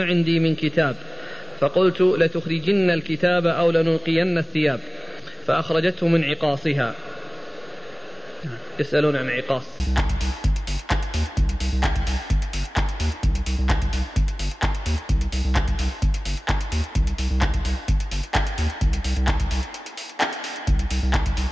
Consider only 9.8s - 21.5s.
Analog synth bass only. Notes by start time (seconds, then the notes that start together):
9.86 C2
10.21 C2
10.67 G1
11.14 D#2
11.37 C2
11.60 C2
11.72 C2
12.07 C2
12.53 G1
13.00 D#2
13.23 C2
13.46 C2
13.58 C2
13.93 C2
14.39 G1
14.86 D#2
15.09 C2
15.32 C2
15.44 C2
15.79 C2
16.25 G1
16.72 D#2
16.95 C2
17.18 C2
17.30 C2
17.65 C2
18.11 G1
18.58 D#2
18.81 C2
19.04 C2
19.16 C2
19.51 C2
20.67 C2
20.91 C2
21.03 C2
21.37 C2